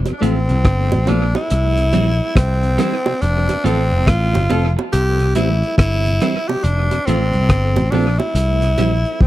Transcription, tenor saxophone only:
0.19 D4
0.23 C4
1.08 D4
1.36 E4
2.36 C4
3.21 D4
3.65 C4
4.07 F4
4.92 G4
5.35 E4
5.78 E4
6.48 G4
6.64 D4
7.06 C4
7.91 D4
8.18 E4
9.22 C4

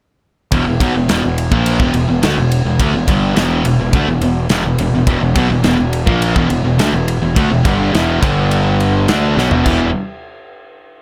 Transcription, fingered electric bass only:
0.53 E1
0.68 E1
0.81 B1
0.97 E1
1.10 E1
1.26 E1
1.52 A#1
1.80 E1
1.95 E1
2.09 E1
2.24 D2
2.38 E1
2.65 E1
2.80 D2
2.94 E1
3.08 G1
3.37 E1
3.66 E1
3.80 E1
3.93 D2
4.08 E1
4.21 E1
4.50 E1
4.65 E1
4.79 E1
4.93 E1
5.07 E1
5.21 E1
5.36 B1
5.51 E1
5.65 E1
5.80 E1
6.07 A#1
6.36 E1
6.51 E1
6.65 E1
6.79 D2
6.93 E1
7.22 E1
7.37 D2
7.51 E1
7.65 G1
7.95 E1
8.23 G1
9.09 D2
9.37 B1
9.52 E1
9.66 E1

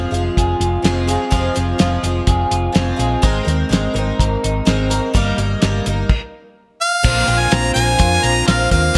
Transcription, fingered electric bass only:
0.12 F1
0.37 F1
0.60 F1
0.84 F1
1.33 F1
1.57 F1
1.81 F1
2.03 F1
2.27 F1
2.51 F1
2.75 F1
2.99 A#1
3.24 G#1
3.47 D#2
3.70 G#1
3.95 G#1
4.19 G#1
4.44 G#1
4.67 G#1
5.15 G1
5.38 G1
5.63 G1
5.86 G1
7.05 A#1
7.28 A#1
7.52 A#1
7.76 A#1
7.99 F2
8.24 A#1
8.48 A#1
8.71 D#2

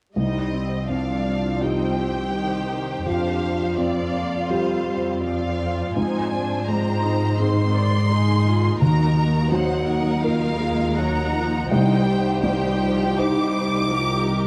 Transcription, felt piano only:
0.16 C2
0.89 C4
1.62 D#4 G4
3.06 F2
3.78 C4
4.50 F4 G4
5.97 G#2
6.68 G#3
7.39 D#4 G#4
8.81 D#2
9.52 F#3
10.23 D#4 A#4
11.71 C2
12.44 G3
13.18 D#4 C5

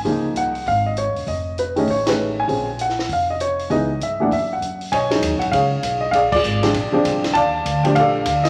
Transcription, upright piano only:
Already playing: G#5
0.05 F3 G#3 A#3 D#4
0.37 F#5
0.68 F5
0.86 D#5
0.98 C#5
1.28 D#5
1.59 B4
1.76 D#3 G#3 A3 C#4 D#5
1.90 C#5
2.07 D#3 G#3 A3 C#4 B4
2.40 G#5
2.48 F3 G#3 C4 C#4
2.81 F#5
3.13 F5
3.30 D#5
3.41 C#5
3.70 E3 G#3 B3 D#4 D#5
4.03 E5
4.20 E3 A3 A#3 D4 F#5
4.33 E5
4.53 F#5
4.92 C#5 D#5 G#5
5.10 F#3 G#3 C#4 D#4
5.39 F#5
5.51 G#4 C#5 F5
6.01 D#5
6.11 G#4 D5 F5
6.32 F4 G#4 D5
6.63 F3 G#3 C4 D4
6.92 F3 G#3 C4 D4
7.34 D5 F5 A5
7.83 F3 G3 A3 D4 G5
7.95 F5
7.99 A4 D5
8.44 D#5

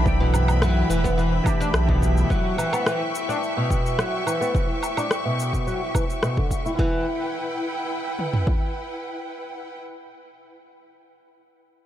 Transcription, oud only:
0.20 B2
0.62 F#3
0.90 E3
1.04 B3
1.18 E3
1.60 D4
1.89 B2
2.30 F#3
2.58 E3
2.73 B3
2.86 E3
3.29 D4
3.57 B2
3.98 F#3
4.27 E3
4.41 B3
4.55 E3
4.97 D4
5.25 B2
5.67 F#3
5.95 E3
6.23 B2
6.38 D3
6.66 E4
6.79 E3

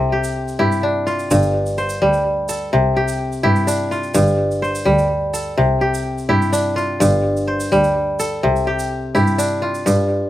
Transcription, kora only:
Already playing: C3 A4 C5
0.12 G4
0.59 E4 G4
0.83 D4
1.07 F4
1.31 G2
1.78 C5
2.02 G3
2.49 A4
2.73 C3
2.96 G4
3.43 E4 G4
3.67 D4
3.91 F4
4.14 G2
4.62 C5
4.85 G3
5.34 A4
5.58 C3
5.81 G4
6.29 E4 G4
6.53 D4
6.76 F4
7.00 G2
7.47 C5
7.72 G3
8.20 A4
8.43 C3
8.67 G4
9.15 E4 G4
9.38 D4
9.62 F4
9.86 G2

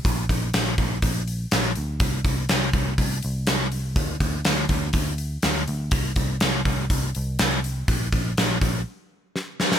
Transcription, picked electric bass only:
0.06 A#1
0.30 A#1
0.55 A#1
0.79 A#1
1.03 A#1
1.53 A#1
1.77 D2
2.01 C2
2.25 C2
2.51 C2
2.74 C2
2.99 C2
3.25 C2
3.49 C2
3.97 D2
4.21 D2
4.46 D2
4.70 D2
4.94 D2
5.44 D2
5.68 D2
5.92 C2
6.17 C2
6.42 C2
6.66 C2
6.90 C2
7.16 C2
7.40 C2
7.89 A#1
8.13 A#1
8.38 A#1
8.62 A#1

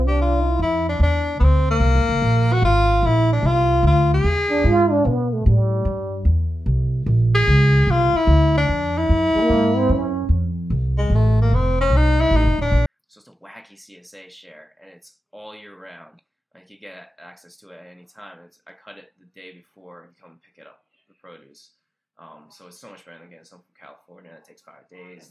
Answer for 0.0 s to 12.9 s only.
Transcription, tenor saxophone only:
0.08 G4
0.22 F4
0.62 E4
0.89 D4
1.03 D4
1.40 B3 C4
1.71 A#3
2.53 F#4
2.65 F4
3.06 E4
3.33 D4
3.47 F4
3.87 F4
4.14 G#4
7.35 G#4
7.91 F4
8.17 E4
8.58 D4
8.98 E4
10.98 G#3
11.16 A3
11.42 A#3
11.55 C4
11.81 C#4
11.96 D#4
12.21 E4
12.36 D#4
12.62 D4

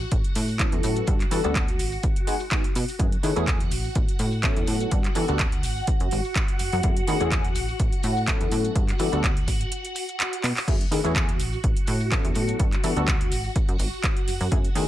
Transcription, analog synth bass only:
0.12 A1
0.36 A2
0.73 E2
0.84 A2
1.07 G2
1.32 E3
1.45 D2
1.80 G#1
2.76 B2
3.00 F#2
3.23 D#3
3.37 E2
3.71 A1
3.96 A1
4.19 A2
4.57 E2
4.68 A2
4.92 G2
5.16 E3
5.29 D2
5.64 G#1
6.01 F#2
6.12 G#1
6.60 F#2
6.73 F#2
6.84 F#2
7.08 D#3
7.21 E2
7.56 A1
7.80 A1
8.04 A2
8.41 E2
8.52 A2
8.76 G2
9.00 E3
9.13 D2
9.48 G#1
10.44 B2
10.68 F#2
10.91 D#3
11.05 E2
11.40 A1
11.64 A1
11.88 A2
12.25 E2
12.36 A2
12.60 G2
12.84 E3
12.96 D2
13.32 G#1
13.69 F#2
13.80 G#1
14.28 F#2
14.41 F#2
14.52 F#2
14.75 D#3

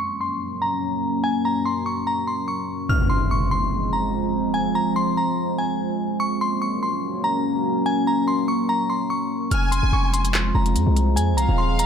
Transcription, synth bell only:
0.00 C#6
0.21 C6
0.62 A#5
1.24 G#5
1.45 A#5
1.66 C6
1.86 C#6
2.07 A#5
2.27 C6
2.48 C#6
2.89 F6
3.10 C6
3.31 C#6
3.51 C6
3.93 A#5
4.54 G#5
4.75 A#5
4.96 C6
5.17 A#5
5.58 G#5
6.20 C#6
6.41 C6
6.62 C#6
6.83 C6
7.24 A#5
7.86 G#5
8.07 A#5
8.28 C6
8.48 C#6
8.69 A#5
8.90 C6
9.10 C#6
9.52 F6
9.72 C6
9.93 C#6
10.13 C6
10.55 A#5
11.16 G#5
11.37 A#5
11.58 C6
11.79 A#5

